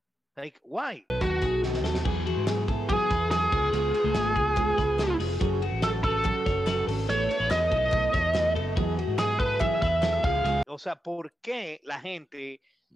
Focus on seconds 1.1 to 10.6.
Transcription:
Already playing: B3 D#4 A4 B4
1.20 D#2 F#3 B3 D#4 F#4 A4, kick, closed hi-hat
1.41 B1 F#3 B3 D#4 G#4 A4, kick, closed hi-hat
1.63 B2 D#3 F#3 B3 D#4 F#4 A4, snare
1.74 snare
1.83 D#2 F#3 B3 D#4 A4, snare
1.94 snare
2.05 E2 E3 F#3 B3 E4 G#4, kick, crash
2.26 B3 E4 F#4 G#4, ride
2.36 G#2
2.47 F#3 B3 E4 G#4, snare, clap, ride
2.68 B3 E4 G#4 A4, kick, ride
2.88 E3 F#3 B3 E4 G#4, kick, clap, ride
3.10 E2 B3 E4 G#4 B4, kick, snare, ride
3.31 F#3 B3 E4 G#4 A4, snare, clap, ride
3.52 C#2 B3 F4 G#4, kick, crash
3.73 C#2 C#3 G#3 B3 F4 G#4, hi-hat pedal, ride
3.94 B3 F4 G#4, ride
4.04 C#2 A3
4.14 G#1 G#3 B3 F4 G#4, snare, clap, ride
4.36 C#2 B3 F4 G#4, kick, ride
4.56 C#3 G#3 B3 F4 G#4, kick, clap, ride
4.78 C#2 B3 F4 G#4 B4, kick, snare, ride
4.99 G#3 B3 F4 G#4 A4, snare, clap, ride
5.19 F1 B3 F4 G#4, open hi-hat, ride
5.40 F#1 F#3 C#4 F#4 G#4 A4, kick, hi-hat pedal, ride
5.61 C#4 F#4 A4, ride
5.72 A1
5.82 F#3 C#4 F#4 A4, snare, clap, ride
6.03 C#4 F#4 A4 B4, kick, ride
6.24 F#3 C#4 F#4 A4, kick, clap, ride
6.45 F#1 F#4 A4 C#5, kick, snare, ride
6.66 F#3 C#4 F#4 A4 B4, snare, clap, ride
6.87 G#1 C#4 F#4 A4, open hi-hat, ride
7.08 A1 A3 B3 E4 A4 C#5, hi-hat pedal, ride
7.30 B3 E4 A4, ride
7.40 A1 B4
7.50 E2 A3 B3 E4 A4 D#5, snare, clap, ride
7.72 B1 B3 E4 A4, kick, ride
7.92 A3 B3 E4 A4, kick, clap, ride
8.13 E2 B3 E4 A4 C#5, kick, snare, ride
8.34 A3 B3 E4 A4 B4, snare, clap, ride
8.55 F#1 B3 E4 A4, ride
8.77 E2 E3 F#3 B3 E4 G#4, kick, ride
8.98 B3 E4 F#4 G#4, ride
9.08 G#2
9.18 F#3 B3 E4 G#4, snare, clap, ride
9.40 B3 E4 G#4 A4 B4, kick, ride
9.60 E3 F#3 B3 E4 G#4 E5, kick, clap, ride
9.82 E2 B3 E4 G#4 B4 E5, kick, snare, ride
10.02 F#3 B3 E4 G#4 A4, snare, clap, ride
10.24 C#2 B3 F4 G#4 F5, kick, crash
10.44 C#2 C#3 G#3 B3 F4 G#4, hi-hat pedal, ride

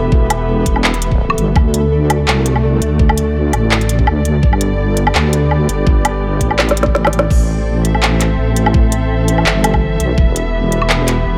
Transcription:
Already playing: E1 E3 B3 G4 A4 E5
0.12 kick
0.30 closed hi-hat, low woodblock
0.66 E1, kick, closed hi-hat
0.76 low woodblock
0.84 clap
0.94 closed hi-hat
1.02 closed hi-hat
1.12 kick
1.30 low woodblock
1.38 G1, closed hi-hat
1.56 D2 D3, kick, low woodblock
1.71 A3, closed hi-hat
1.86 F#4
1.92 D5
2.10 closed hi-hat, low woodblock
2.28 C2, clap
2.46 closed hi-hat
2.56 low woodblock
2.81 D2, closed hi-hat
2.99 kick
3.09 low woodblock
3.18 closed hi-hat
3.53 A1, closed hi-hat, low woodblock
3.71 clap
3.81 closed hi-hat
3.89 closed hi-hat
3.99 kick
4.07 D2, low woodblock
4.25 closed hi-hat
4.43 G1, kick
4.53 low woodblock
4.59 B3 G4, closed hi-hat
4.97 closed hi-hat
5.07 low woodblock
5.15 D2, clap
5.33 closed hi-hat
5.51 low woodblock
5.69 G1, closed hi-hat
5.87 kick
6.05 closed hi-hat, low woodblock
6.41 A1, kick, closed hi-hat
6.51 low woodblock
6.59 snare, clap
6.69 snare, closed hi-hat
6.77 closed hi-hat
6.83 kick, snare
6.95 snare
7.05 snare, low woodblock
7.13 closed hi-hat
7.19 snare
7.30 A1 E3, kick, crash
7.37 C4
7.53 A4
7.85 E5, closed hi-hat
7.95 low woodblock
8.03 clap
8.21 clap, closed hi-hat
8.38 A1
8.56 closed hi-hat
8.66 low woodblock
8.74 kick
8.92 closed hi-hat
9.28 closed hi-hat
9.38 low woodblock
9.46 G1, clap
9.64 closed hi-hat, low woodblock
9.74 kick, low woodblock
10.00 B1, closed hi-hat
10.18 E1 B3, kick
10.36 closed hi-hat
10.42 G4
10.72 closed hi-hat
10.82 low woodblock
10.90 clap
11.08 clap, closed hi-hat
11.26 E1

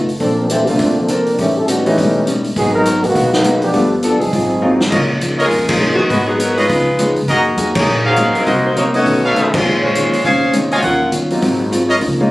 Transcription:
Already playing: F#1 A3 D#4 F4
0.09 open hi-hat
0.18 A#1 F3 A#3 C4 D4 A4 C5, kick, open hi-hat
0.37 F3 C4 D4 A#4
0.49 E3 A3 A#3 C4 D4 G4 A4 C5, closed hi-hat
0.67 B1 D3 A3 A#3 C4 D4 F4, open hi-hat
0.79 F1 A#3 D4 A4 C5, kick, open hi-hat
0.98 F3 C4 D4 A4
1.08 F3 A#3 C4 D4 A4 A#4 C5, closed hi-hat
1.26 open hi-hat
1.38 A1 A2 E3 G3 A3 C#4 D#4 G4, kick, open hi-hat
1.57 G3 C#4 E4 A4
1.68 A2 D#3 G3 B3 C#4 D#4 F#4, closed hi-hat
1.86 E3 G3 A3 C#4 D#4 E4, open hi-hat
1.98 E1 A2 G3 A3 C#4 D#4, kick, open hi-hat
2.27 A2 G3 C#4 D#4, closed hi-hat
2.44 open hi-hat
2.56 G#1 F#3 G#3 B3 D#4 F#4 G#4 A#4, kick, open hi-hat
2.75 F#3 B3 D#4 A#4
2.85 G#3 B3 F#4 A#4, closed hi-hat
3.02 A1 D#3 A#3 B3 F#4, open hi-hat
3.15 B1 G#3 B3 F#4 A#4, kick, open hi-hat
3.33 F#3 A#3 B3 D#4, snare
3.44 F#3 G#3 A#3 B3 D#4 F#4 A#4, closed hi-hat
3.62 F3 B3 D4 G4, open hi-hat
3.73 G1 G3 A3 B3 D4 F4 A4, kick, open hi-hat
4.03 F3 G3 B3 D4 F4 A4, closed hi-hat
4.19 F1 F#3 C4 D#4 G#4, open hi-hat
4.31 G#1 G#2 F#3 C4 F4, kick, open hi-hat
4.61 G#2 F#3 A#3 C4 D#4 F4
4.81 snare
4.90 C#2 C#3 F3 G#3 A#3 C#4 D#4 F4 A#4 C#5 D#5, kick, crash
5.21 C#3 F3 A#3 D#4, closed hi-hat
5.38 G#3 D#4 F4 A#4 C#5 D#5, open hi-hat
5.51 F2 C#3 F3 A#3 D#4, kick, open hi-hat
5.68 F3 A#3 D#4 G#4, kick, crash
5.79 C#3 F3 G#3 A#3 C#4 D#4 G#4
5.96 F#2 D#3 G#3 B3 F#4
6.08 G#2 F#3 G#3 A#3 B3 D#4 F#4 G#4 B4 D#5, kick, open hi-hat
6.25 F#3 B3 D#4 G#4
6.36 G#2 F#3 B3 D#4 A#4, closed hi-hat
6.55 G#3 D#4 F4 B4 C#5 D#5, open hi-hat
6.68 C#2 C#3 F3 B3 D#4, kick, open hi-hat
6.99 C#3 F3 G#3 B3 C#4 D#4 G#4, closed hi-hat
7.16 C#3, open hi-hat
7.28 F#2 F#3 A#3 D#4 F#4 G#4 A#4 D#5, kick, open hi-hat
7.56 F2 F#3 A#3 D#4 G#4, closed hi-hat
7.75 A#3 D#4 G#4 C#5, kick, crash
7.86 A#2 F#3 A#3 D#4 G#4
8.04 A#3 D#4 F#4 G#4 A#4 C5 F5
8.16 F#3 G#3 A#3 C#4 D#4 F#4 G#4, closed hi-hat
8.26 G#2
8.35 G2 F#3 C4 D#4 A#4, open hi-hat
8.45 C2 C3 F#3 A#3 D#4 F#4 A#4 C5 D#5, kick, open hi-hat
8.66 A#3 D#4 F#4 C5
8.76 C3 F#3 A#3 D#4 F#4 C#5, closed hi-hat
8.93 A3 B3 C#4 D#4 F#4 A4 D#5, open hi-hat
9.05 B1 B2 D#3 A3 C#4, kick, open hi-hat
9.24 A3 D#4 F#4 A4 B4 C#5 F5
9.34 B1 B2 D#3 A3 C#4 D#4 F#4 B4, closed hi-hat
9.54 G#3 C#4 F4 C5, kick, crash
9.64 A#1 A#2 D#3 G#3 C#4
9.82 G#3 F4 C5 C#5
9.95 A#2 D#3 G#3 C#4, closed hi-hat
10.12 muted upright bass stroke, open hi-hat
10.24 F1 A#2 D#3 G#3 C#4 G#4 C5 F5, kick, open hi-hat
10.53 A#2 D#3 G#3 C4 C#4 D#4 F4, closed hi-hat
10.71 F4 F#4 C5 C#5 D#5 F5 G#5, open hi-hat
10.82 D#2 D#3 F#3 C#4 F4 A#4 F#5, kick, open hi-hat
11.11 G1 D#3 F#3 C#4 F4, closed hi-hat
11.30 F#3 A#3 C4 D#4 F4, open hi-hat
11.41 G#1 G#2 F#3 C4 F4, kick, open hi-hat
11.71 G#2 F#3 C4 F4, closed hi-hat
11.89 F4 A#4 C#5 D#5, open hi-hat
12.00 C#2 C#3 F3 A#3 D#4, kick, open hi-hat
12.21 G#3 A#3 C#4 D#4 F4

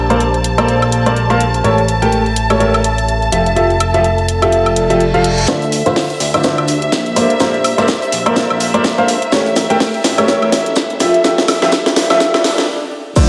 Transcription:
Already playing: A#1 D4 G4 C5 A5
0.10 A#3 A4 A#4 C5 D5, closed hi-hat
0.20 closed hi-hat
0.34 closed hi-hat
0.44 closed hi-hat
0.58 A#3 A4 A#4 C5 D5, closed hi-hat, high woodblock
0.68 closed hi-hat
0.82 closed hi-hat, high woodblock
0.92 closed hi-hat
1.06 A#3 A4 A#4 C5 D5, closed hi-hat
1.16 closed hi-hat
1.30 A#3 A4 A#4 C5 F5, closed hi-hat
1.40 closed hi-hat
1.54 closed hi-hat
1.64 A1 A3 G4 A4 A#4 C#5 E5, closed hi-hat
1.78 closed hi-hat
1.88 closed hi-hat
1.95 A4
2.02 A3 G4 A4 A#4 G5, closed hi-hat
2.12 closed hi-hat
2.26 closed hi-hat
2.36 closed hi-hat
2.50 A3 G4 A4 A#4 C#5, closed hi-hat, high woodblock
2.60 A3 G4 A4 A#4 C#5, closed hi-hat
2.74 closed hi-hat, high woodblock
2.84 closed hi-hat
2.98 closed hi-hat
3.08 closed hi-hat
3.22 closed hi-hat
3.32 F1 F3 F4 G4 A4 E5, closed hi-hat
3.46 closed hi-hat
3.56 F3 F4 G4 A4 E5, closed hi-hat
3.70 closed hi-hat
3.77 D5, closed hi-hat, high woodblock
3.94 F3 F4 G4 A4 E5, closed hi-hat
4.04 closed hi-hat
4.18 closed hi-hat
4.28 closed hi-hat
4.42 F3 F4 G4 A4 E5, closed hi-hat, high woodblock
4.52 closed hi-hat, reverse cymbal
4.66 closed hi-hat, high woodblock
4.76 closed hi-hat
4.90 F3 F4 G4 A4 E5, closed hi-hat
5.00 closed hi-hat
5.14 F3 F4 G4 A4 F5, closed hi-hat
5.24 closed hi-hat
5.38 closed hi-hat
5.47 D2 D3 D4 E4 F4 C5 D5 E5, kick, snare, closed hi-hat, shaker
5.62 closed hi-hat
5.72 open hi-hat, shaker
5.80 G4
5.85 A1 D3 E4 F4 C5 F5, snare, closed hi-hat
5.96 kick, snare, closed hi-hat, open hi-hat
6.10 closed hi-hat
6.20 D2, snare, open hi-hat, shaker
6.24 C5
6.34 D3 E4 F4 C5 D5, snare, closed hi-hat, high woodblock
6.44 D3 E4 F4 C5 D5, kick, snare, closed hi-hat, shaker
6.58 D2, closed hi-hat, high woodblock
6.68 open hi-hat, shaker
6.82 closed hi-hat
6.92 A#1, kick, snare, closed hi-hat, shaker
7.06 closed hi-hat
7.16 A#3 A4 A#4 C5 D5, open hi-hat, shaker
7.30 closed hi-hat
7.40 A#1 A#3 A4 A#4 C5 D5, kick, snare, closed hi-hat, shaker
7.54 closed hi-hat
7.64 open hi-hat, high woodblock, shaker
7.78 F1 A#3 A4 A#4 C5 D5, snare, closed hi-hat
7.88 kick, snare, closed hi-hat, shaker
8.02 closed hi-hat
8.12 A#1, open hi-hat, shaker
8.26 A#3 A4 A#4 C5 D5, closed hi-hat, high woodblock
8.36 kick, snare, closed hi-hat, shaker
8.50 A#1, closed hi-hat, high woodblock
8.60 open hi-hat, shaker
8.74 A#3 A4 A#4 C5 D5, closed hi-hat
8.84 A#1, kick, snare, closed hi-hat, shaker
8.98 A#3 A4 A#4 C5 F5, closed hi-hat
9.08 open hi-hat, shaker
9.22 closed hi-hat
9.32 A1 A3 G4 A4 A#4 C#5 E5, kick, snare, closed hi-hat, shaker
9.46 closed hi-hat
9.56 snare, open hi-hat, shaker
9.67 E1 A3 G4 A4 A#4 C#5 G5, snare, closed hi-hat
9.80 kick, snare, closed hi-hat, open hi-hat
9.94 closed hi-hat
10.04 A1, snare, open hi-hat, shaker
10.18 A3 G4 A4 A#4 C#5, snare, closed hi-hat, high woodblock
10.28 A3 G4 A4 A#4 C#5, kick, snare, closed hi-hat, shaker
10.42 A1, closed hi-hat, high woodblock
10.52 snare, open hi-hat, shaker
10.66 closed hi-hat
10.76 F1, kick, snare, closed hi-hat, shaker
10.90 closed hi-hat
11.00 F3 F4 G4 A4 E5, snare, open hi-hat, shaker
11.14 closed hi-hat
11.24 F1 F3 F4 G4 A4 E5, kick, snare, closed hi-hat, shaker
11.38 snare, closed hi-hat
11.48 snare, open hi-hat, high woodblock, shaker
11.54 D5
11.62 C2 F3 F4 G4 A4 E5, snare, open hi-hat
11.72 kick, snare, closed hi-hat, shaker
11.86 snare, closed hi-hat
11.96 F1, snare, open hi-hat, shaker
12.10 F3 F4 G4 A4 E5, snare, closed hi-hat, high woodblock
12.20 kick, snare, closed hi-hat, swell, shaker
12.34 F1, snare, closed hi-hat, high woodblock
12.44 snare, open hi-hat
12.58 snare, closed hi-hat, open hi-hat
13.16 D2 D3 E4 F4 C5 D5 E5, kick, closed hi-hat, crash, downlifter, cabasa, shaker

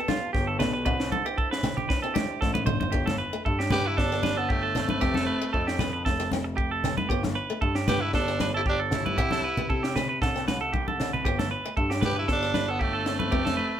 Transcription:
Already playing: B3 G4 A4
0.08 D4 F4, snare, high conga
0.33 G1 G4, kick, snare
0.47 A4
0.59 B1 D4 B4, snare, low conga
0.73 B4
0.85 C2 D4 E4 B4 C5, kick
1.00 snare
1.12 A4, high conga
1.25 B3 G4
1.38 A4, kick
1.51 B4, snare
1.63 C4, snare, low conga
1.77 G4, low conga
1.89 B4, kick, snare
2.02 C4 A4
2.14 D4 G4, snare, high conga
2.41 A1 A4, kick, snare
2.54 B4, high conga
2.66 G1 D4 C5, mid tom, high conga, low conga
2.80 C5, floor tom, high conga
2.92 G1 D4 G4, kick
3.06 A4, snare, high conga
3.18 B4
3.33 A3
3.45 G2 A4, kick
3.59 G4, snare
3.70 B3 G4 B4, snare, high conga, low conga
3.85 E4 G4 B4
3.97 G1 D4 G4 A4, kick, snare
4.12 B3, snare
4.23 D4 B4, snare, high conga
4.37 B3 D4 A4
4.49 A3 D4 G4, kick
4.63 A4
4.75 A3 C4 D4, snare, low conga
4.89 B4, high conga
5.01 F1 B3 G4, kick, snare
5.14 A4, snare, high conga
5.27 B4
5.42 A3
5.53 F2 A4, kick
5.67 G4, snare
5.79 B3 B4, snare, high conga, low conga
5.93 B4
6.05 F1 A4, kick, snare
6.20 muted steel-string acoustic guitar stroke, snare
6.31 C4, snare, high conga
6.44 muted clean electric guitar stroke
6.57 G4, kick
6.71 A4
6.84 C4, snare, low conga
6.97 B4, high conga
7.09 G1 B3 G4, kick
7.23 snare, high conga
7.35 B4
7.50 A3
7.61 G2 A4, kick
7.75 G4, snare
7.88 B3 G4 B4, snare, high conga, low conga
8.01 E4 G4 B4
8.13 G1 D4 G4 A4, kick, snare
8.28 B3, snare
8.39 D4 B4, snare, high conga
8.54 E4 G4 A4
8.66 D4 G4, kick
8.79 A4
8.91 D4 E4, snare, low conga
8.96 G4
9.06 B4, high conga
9.18 C2 G4, muted steel-string acoustic guitar stroke, kick
9.31 A4, snare, high conga
9.44 B4
9.57 B3, low conga
9.70 C3 A4, kick
9.83 G4, snare
9.95 C4 B4, snare, low conga
10.09 B4
10.22 C2 A4, kick, snare
10.36 C4, snare
10.48 B4, snare, high conga
10.61 A4
10.73 G4, kick, high conga
10.88 A4, high conga
11.00 D4, snare, low conga
11.13 B4, low conga
11.25 G1 B3 G4, kick
11.39 A4, snare, high conga
11.51 B4
11.65 A3
11.77 G2 A4, kick
11.90 G4, snare
12.01 B3 B4, snare, high conga, low conga
12.05 G4 B4
12.16 E4 B4
12.20 G4
12.28 G1 D4 A4, kick, snare
12.32 G4
12.43 B3, snare
12.54 D4 B4, snare, high conga
12.68 B3 D4 A4
12.79 A3 G4, kick
12.84 D4
12.93 A4
13.06 A3 C4 D4, snare
13.19 B4, high conga
13.31 F1 B3 G4, kick
13.45 A4, snare, high conga
13.57 B4

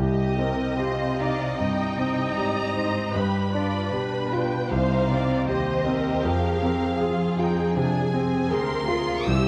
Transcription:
Already playing: C2 G4 D#5
0.00 C3 D#5
0.39 C4 A#4
0.79 F4 G4 C5
1.18 D#4 D5 F5
1.59 G2 D#5 G5
1.98 C4
2.36 G#2 G4 D5 A#5
2.75 D#4 C5
3.14 G2 G4 B4 B5
3.54 D4 F4 D5
3.92 B2 D4 G4 B4
4.32 F4 G5
4.71 C2 C3 D#4 C5 F5
5.09 C4 D5
5.47 D#2 G4 C5 D#5
5.86 C4 A#4
6.25 F2 G#4 A#4 F5
6.62 C4
7.01 F4 G#4
7.39 D#4 F4 G5
7.77 C3 D4 G#5
8.14 C4
8.51 D2 G4 G#4 A#4 C6
8.88 F4 G#4
9.27 C2 C3 G4 C5 E6

